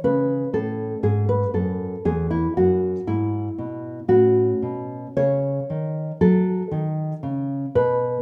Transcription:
nylon-string guitar
0.04 C#3 C#4 B4
0.53 A2 A4
1.03 G#2 G#4
1.29 B4
1.54 F#2 A4
2.05 E2 G#4
2.31 E4
2.57 F#2 F#4
3.07 G#2 E4
3.58 B2
4.08 A2 C#4 F#4
4.62 B2
5.17 C#3 C#5
5.70 D#3
6.21 F#3 A4
6.71 D#3
7.23 C#3
7.75 B2 B4

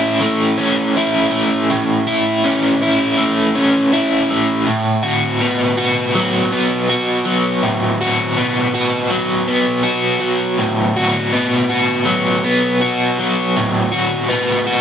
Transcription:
overdriven electric guitar
Already playing: A2 A3 C#4 E4
0.21 A3
0.58 C#4
0.97 E4
1.32 A3
1.70 A2
2.07 E4
2.44 C#4
2.82 E4
3.18 A3
3.55 C#4
3.93 E4
4.30 A3
4.67 A2
5.03 F#4
5.40 B3
5.77 F#4
6.15 F#3
6.52 B3
6.89 F#4
7.26 F#3
7.63 A2
8.01 F#4
8.37 B3
8.74 F#4
9.10 F#3
9.47 B3
9.83 F#4
10.21 F#3
10.58 A2
10.96 F#4
11.33 B3
11.70 F#4
12.06 F#3
12.45 B3
12.82 F#4
13.19 F#3
13.57 A2
13.92 F#4
14.29 B3
14.66 F#4

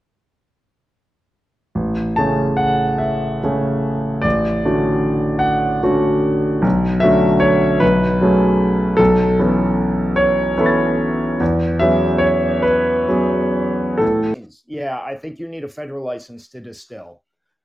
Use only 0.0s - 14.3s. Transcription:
grand piano
1.75 A1
2.16 C#3 A3 C#4 G#4 A5
2.57 F#5
2.98 E5
3.43 C#3 A3 C#4 G#4
4.21 A1 D5
4.65 D3 A3 C#4 F#4
5.39 F#5
5.83 D3 A3 C#4 F#4
6.62 B1
7.00 D3 A3 C#4 F#4 E5
7.40 C#5
7.80 B1 B4
8.21 F#3 A3 C#4 G#4
8.97 B1 A4
9.39 E3 B3 C#4 A4
10.16 C#5
10.57 E3 B3 C#4 A4 E5 B5
10.64 C#6 A6
11.40 E2
11.80 F#3 B3 C#4 G#4 E5
12.19 C#5
12.63 B4
13.09 F#3 B3 C#4 G#4
13.98 A2 A4

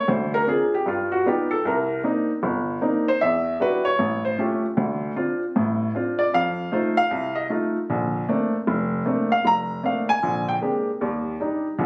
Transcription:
upright piano
0.08 D2 D3 C5
0.34 A#4
0.47 C4 D4 F4 G#4
0.74 G4
0.86 G2 F4
1.12 F#4
1.26 G3 B3 D#4 F4 G4
1.51 A4
1.65 C2 A#4
2.04 A#3 C4 D4 D#4
2.43 G1
2.81 A#3 C4 D4 D#4
3.08 C5
3.21 E2 E5
3.60 G3 D4 E4 F#4 B4
3.85 C#5
3.99 A1
4.25 C5
4.38 A3 C#4 F4 G4
4.77 D2 D3
5.16 C4 D4 F4
5.56 A1 A2
5.95 C4 D4 F4
6.19 D5
6.34 F2 F5
6.72 A3 D#4 F4 C5
6.97 F5
7.11 C2
7.35 D#5
7.50 A3 D#4 F4
7.90 A#1 D3
8.29 A3 A#3 C4 D4
8.67 F1
9.06 A3 A#3 C4 D4
9.32 F5
9.45 F1 A#5
9.83 A3 A#3 C4 D4 F5
10.09 G#5
10.23 A#1 D3
10.49 G5
10.61 G#3 A#3 C4 D4 G4
11.01 D#2 G3
11.40 G3 D4 D#4
11.78 A#1 D3

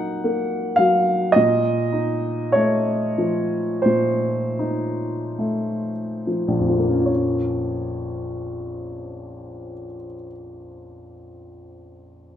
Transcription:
upright piano
Already playing: F#3 A#3 D#4 F#5
0.24 A#3
0.76 F#3 F5
1.32 A#2 D#5
1.93 D#4
2.52 A3 C#5
3.18 F3
3.82 A#2 C5
4.59 D#4
5.38 A3
6.27 F3
6.48 A#1
6.59 F2
6.69 F3
6.79 A#3
6.89 C#4
6.99 F4
7.06 C#5

